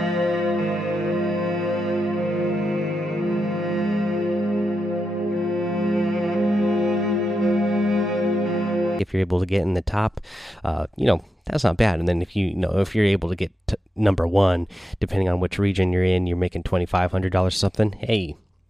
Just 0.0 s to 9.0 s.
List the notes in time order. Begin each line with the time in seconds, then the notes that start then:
Already playing: F3 G#3 F4 C5 D#5
0.58 D#3
1.11 F3
2.17 D#3
3.20 F3
5.31 F3
6.35 G#3
7.40 G#3
8.46 F3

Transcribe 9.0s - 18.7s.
If you're able to get in the top, uh, you know that's not bad. And then if you, you know if you're able to get to number one, depending on which region you're in, you're making twenty five hundred dollars something. Hey,